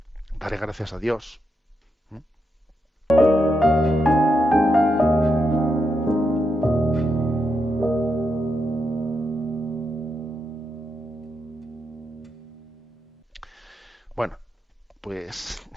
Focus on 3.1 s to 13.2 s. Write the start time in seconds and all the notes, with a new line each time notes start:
Already playing: D#2 A#3 D#4 A#4 C#5
3.18 G3 A#3 D#4 D#5
3.62 D#2 F5
4.06 C4 D#4 G#5
4.51 G#3 C4 D#4 G5
4.74 F5
5.00 D#2 D#5
5.51 C4 D#4
6.07 G#3 C4 D#4
6.63 D#2 A#2 D#5
7.79 G4 A#4 D#5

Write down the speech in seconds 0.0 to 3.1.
Dale gracias a Dios. ¿Mm?